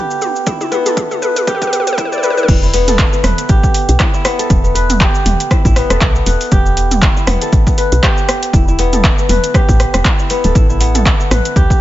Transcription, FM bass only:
2.49 E1
3.24 E1
3.49 A1
3.89 B1
4.50 E1
5.26 E1
5.65 A1
5.90 E1
6.01 B1
6.26 E1
6.52 E1
7.27 E1
7.53 A1
7.92 B1
8.54 E1
9.29 E1
9.69 A1
9.94 E1
10.45 D1
10.55 A1
11.31 A1
11.56 D2

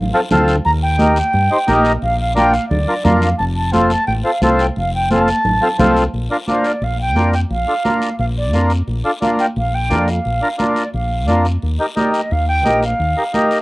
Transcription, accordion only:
0.14 C4 F4 A4
0.31 C4 F4 A4
0.99 D#4 G4 A#4
1.51 D#4 G4 C5
1.67 D#4 G4 A#4
2.35 D4 F4 A#4
2.88 D4 F4 A#4
3.04 D4 F4 A#4
3.73 C4 F4 A4
4.24 C4 F4 A4
4.42 C4 F4 A4
5.11 C4 F4 A4
5.62 C4 F4 A4
5.79 C4 F4 A4
6.31 D4 F4 A#4
6.48 D4 F4 A#4
7.16 D4 F4 A#4
7.68 D4 F4 A4
7.85 D4 F4 A#4
8.54 D4 F4 A#4
9.05 D4 F4 A4
9.22 D4 F4 A#4
9.90 D4 F4 A#4
10.42 D4 F4 A#4
10.58 D4 F4 A#4
11.27 D4 F4 A#4
11.80 D#4 G4 A#4
11.96 D#4 G4 A#4
12.65 D#4 G4 A#4
13.17 D#4 G4 A#4
13.34 D#4 G4 A#4

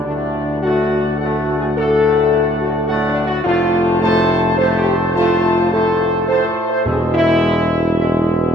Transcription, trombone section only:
0.07 A2 A3
0.64 A2 A3
1.22 A2 A3
1.78 A2 A3
2.88 A2 A3
3.44 A2 A3
4.02 A2 A3
4.57 A2 A3
5.16 A2 A3
5.72 A2 A3
6.28 A2 A3
6.85 B2 G#3
8.00 B2 G#3

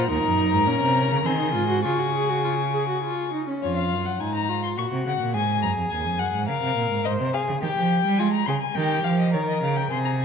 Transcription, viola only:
0.10 D#4
0.67 C#4
1.25 C4
1.39 D#4
1.54 F4
1.69 F#4
1.85 F4
1.99 F#4
2.14 G#4
2.29 F#4
2.44 F4
2.74 G#4
2.89 F#4
3.04 F4
3.34 D#4
3.48 C#4

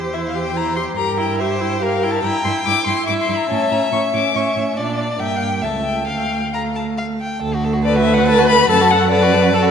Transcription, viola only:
Already playing: G4
0.14 E4
0.35 G4
0.56 E4
0.76 G4
0.97 G4
1.18 E4
1.40 G4
1.61 E4
1.82 G4
2.03 E4
2.24 E4
2.45 E4
2.65 E4
2.87 E4
3.08 E4
3.29 E4
3.50 C#4
3.72 C#4
3.92 C#4
4.14 C#4
4.35 C#4
4.56 C#4
4.76 D4
5.19 A#3
5.62 A3
6.08 A3
6.53 A3
7.85 B4
8.69 A4
9.12 B4
9.53 A4

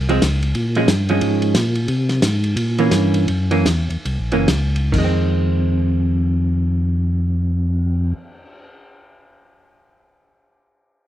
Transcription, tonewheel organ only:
Already playing: C2
0.22 C#2
0.55 A#2
0.88 G2
1.22 G#2
1.55 A#2
1.88 C3
2.23 G#2
2.56 A#2
2.91 G2
3.29 F#2
3.66 E2
3.90 E2
4.05 C2
4.20 A#1
4.34 F#1
4.48 C#2
4.93 F2

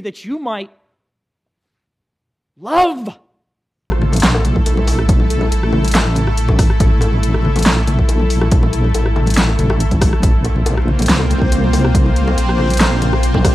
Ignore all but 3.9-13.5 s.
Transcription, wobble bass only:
Already playing: A1
4.23 A#1
5.52 A1
6.80 A1
7.66 A#1
8.95 A1
9.59 A1
10.23 A#1
11.09 C2
12.37 A#1

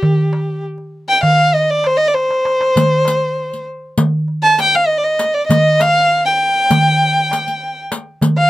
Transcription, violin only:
Already playing: G4
1.09 G5
1.23 F5
1.54 D#5
1.70 D5
1.86 C5
1.97 D#5
2.08 D5
2.13 C5
4.43 A5
4.62 G5
4.75 F5
4.86 D#5
4.98 D5
5.04 D#5
5.34 D5
5.47 D#5
5.81 F5
6.25 G5
8.37 F5

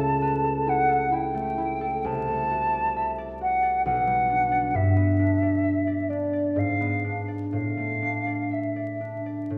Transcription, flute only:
Already playing: A5
0.69 F#5
1.13 G5
2.06 A5
3.42 F#5
3.85 F#5
4.75 E5
6.09 D5
6.58 F5
7.53 F5
8.53 E5

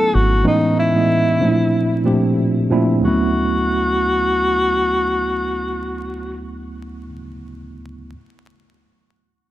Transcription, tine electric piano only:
Already playing: F#3 A3 B3 C#4 D#4 E4
0.44 A2 E3 G#3 B3 C#4 D#4
0.94 A2 E3 G#3 B3 C#4 D#5
1.41 A#2 F3 A3 C4 D4 D#4
1.49 E4
2.05 A#2 F3 A3 C4 D4 G4
2.70 A#2 F3 A3 C4 D4 E4
3.00 D2 F#3 A3 B3
3.06 C#4 E4

